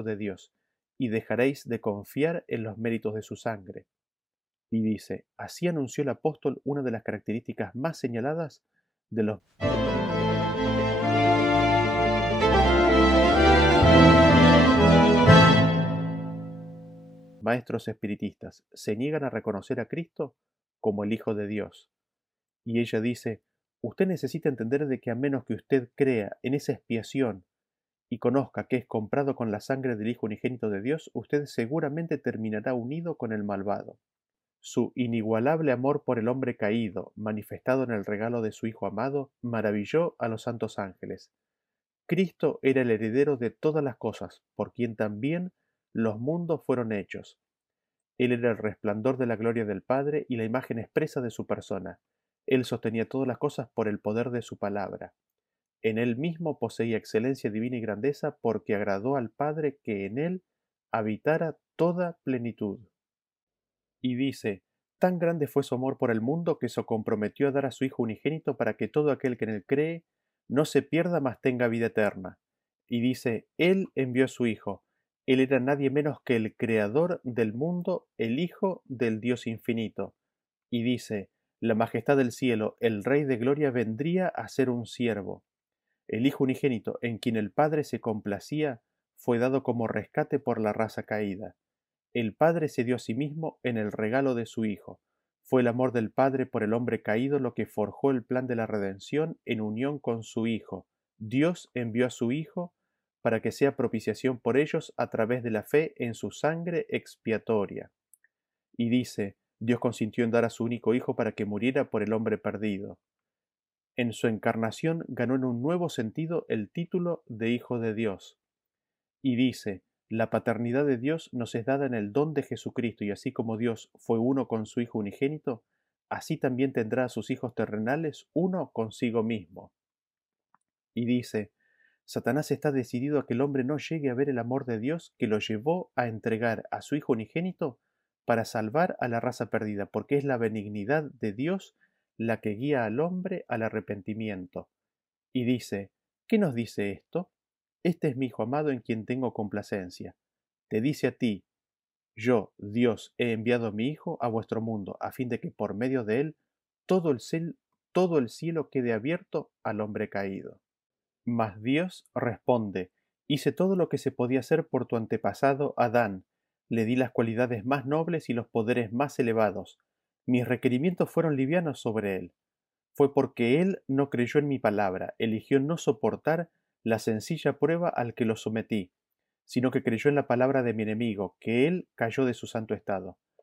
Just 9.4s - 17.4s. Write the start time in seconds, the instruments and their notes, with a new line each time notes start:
9.61 double bass section A1, timpani A2, french horn section B3, viola section C4 A4, cello section D4, clarinet A4, oboe C5, violin section D5 E5, trumpet section D5, flute section A5
9.72 french horn section A3, viola section A3 E4, cello section C4, violin section C5, trumpet section C5
9.85 french horn section G3, cello section B3, viola section C4 A4, trumpet section B4, violin section B4 E5
9.96 viola section A3 E4, violin section C5
10.08 double bass section A1, french horn section E3, cello section A3, viola section C4 A4, violin section A4 E5, trumpet section A4, clarinet A4, oboe C5, flute section A5
10.20 viola section A3 E4, violin section C5
10.31 viola section C4 A4, violin section E5
10.42 viola section A3 E4, violin section C5
10.54 double bass section A1, french horn section A3, viola section C4 A4, cello section C4, clarinet A4, oboe C5, trumpet section C5, violin section C5 E5, flute section A5
10.66 viola section A3 E4, violin section C5
10.78 viola section C4 A4, violin section E5
10.91 viola section A3 E4, violin section C5
11.01 double bass section A1, viola section F3 A4, french horn section D4, cello section F4, clarinet A4, oboe D5, trumpet section F5, violin section F5, flute section A5
11.13 viola section A3 F4, violin section D5
11.25 viola section F3 A4, violin section F5
11.37 viola section A3 F4, violin section D5
11.49 double bass section A1, viola section F3 A4, violin section F5
11.61 viola section A3 F4, violin section D5
11.72 viola section F3 A4, violin section F5
11.84 viola section A3 F4, violin section D5
11.96 double bass section A1, viola section F3 A4, violin section F5
12.06 viola section A3 F4, violin section D5
12.17 viola section F3 A4, violin section F5
12.30 viola section A3 F4, violin section D5
12.41 double bass section C2, viola section C4 A4, french horn section E4, clarinet A4, cello section A4, violin section C5 A5, oboe E5, flute section A5, trumpet section A5
12.53 viola section A3 C5, french horn section E4, cello section G4, violin section E5 G5, trumpet section G5
12.64 viola section C4 A4, french horn section D4, cello section F4, violin section C5 F5, trumpet section F5
12.76 viola section A3 C5, violin section E5
12.87 double bass section C2, viola section C4 A4, french horn section C4, cello section E4, clarinet A4, violin section C5 E5, oboe E5, trumpet section E5, flute section A5
12.99 viola section A3 C5, violin section E5
13.11 viola section C4 A4, violin section C5
13.22 viola section A3 C5, french horn section D4, cello section F4, violin section E5 F5, trumpet section F5
13.34 double bass section D2, viola section A3 A4, french horn section E4, cello section G4, clarinet B4, violin section D5 G5, oboe F5, trumpet section G5, flute section A5
13.47 viola section B3 B4, violin section F5
13.58 viola section A3 A4, violin section D5
13.69 viola section B3 B4, french horn section D4, cello section F4, violin section F5, trumpet section F5
13.79 double bass section E2, timpani E2, viola section A3 A4, cello section E4, violin section E5, oboe E5, trumpet section E5
13.83 french horn section C4, clarinet C5, violin section C5, flute section A5
13.94 viola section C4 C5, violin section E5
14.05 viola section A3 A4, violin section C5
14.17 viola section C4 C5, violin section E5
14.27 double bass section E2, viola section A3 A4, french horn section B3, cello section D4, violin section D5, trumpet section D5
14.31 violin section C5
14.41 viola section C4 C5, violin section E5
14.53 viola section A3 A4, violin section C5
14.64 french horn section A3, viola section C4 C5, cello section C4, trumpet section C5, violin section C5 E5
14.76 double bass section E2, viola section G#3 G#4, french horn section G#3, cello section B3, violin section B4 E5, trumpet section B4, clarinet D5, oboe E5, flute section G#5
14.88 viola section B3 B4, violin section D5
15.01 viola section G#3 G#4, violin section E5
15.14 viola section B3 B4, violin section D5
15.26 double bass section A1, timpani A2, cello section A3, french horn section A3, viola section C4 A4, trumpet section A4, clarinet C5, oboe E5, violin section E5 A5, flute section A5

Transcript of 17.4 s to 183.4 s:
maestros espiritistas se niegan a reconocer a Cristo como el Hijo de Dios. Y ella dice, usted necesita entender de que a menos que usted crea en esa expiación y conozca que es comprado con la sangre del Hijo unigénito de Dios, usted seguramente terminará unido con el malvado. Su inigualable amor por el hombre caído, manifestado en el regalo de su Hijo amado, maravilló a los santos ángeles. Cristo era el heredero de todas las cosas, por quien también los mundos fueron hechos. Él era el resplandor de la gloria del Padre y la imagen expresa de su persona. Él sostenía todas las cosas por el poder de su palabra. En él mismo poseía excelencia divina y grandeza porque agradó al Padre que en él habitara toda plenitud. Y dice, tan grande fue su amor por el mundo que se comprometió a dar a su Hijo unigénito para que todo aquel que en él cree no se pierda mas tenga vida eterna. Y dice, Él envió a su Hijo, él era nadie menos que el Creador del mundo, el Hijo del Dios infinito. Y dice, la majestad del cielo, el Rey de gloria vendría a ser un siervo. El Hijo unigénito, en quien el Padre se complacía, fue dado como rescate por la raza caída. El Padre se dio a sí mismo en el regalo de su Hijo. Fue el amor del Padre por el hombre caído lo que forjó el plan de la redención en unión con su Hijo. Dios envió a su Hijo para que sea propiciación por ellos a través de la fe en su sangre expiatoria. Y dice, Dios consintió en dar a su único Hijo para que muriera por el hombre perdido. En su encarnación ganó en un nuevo sentido el título de Hijo de Dios. Y dice, la paternidad de Dios nos es dada en el don de Jesucristo, y así como Dios fue uno con su Hijo unigénito, así también tendrá a sus hijos terrenales uno consigo mismo. Y dice, Satanás está decidido a que el hombre no llegue a ver el amor de Dios que lo llevó a entregar a su Hijo unigénito para salvar a la raza perdida, porque es la benignidad de Dios la que guía al hombre al arrepentimiento. Y dice, ¿qué nos dice esto? Este es mi Hijo amado en quien tengo complacencia. Te dice a ti, yo, Dios, he enviado a mi Hijo a vuestro mundo, a fin de que por medio de él todo el, todo el cielo quede abierto al hombre caído. Mas Dios responde, hice todo lo que se podía hacer por tu antepasado Adán, le di las cualidades más nobles y los poderes más elevados. Mis requerimientos fueron livianos sobre él. Fue porque él no creyó en mi palabra, eligió no soportar la sencilla prueba al que lo sometí, sino que creyó en la palabra de mi enemigo, que él cayó de su santo estado.